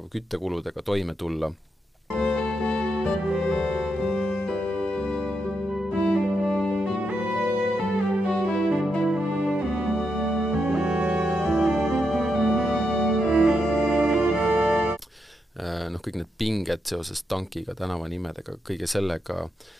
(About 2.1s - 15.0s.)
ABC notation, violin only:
X:1
M:4/4
L:1/8
Q:1/4=131
K:G
V:1 name="Violin"
c A A2 d c3 | c2 B4- B z | E D D2 F B3 | A G F E D E D2 |
f4 g4- | g4 f4 | [K:Dm] f8 |]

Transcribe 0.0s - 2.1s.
küttekuludega toime tulla,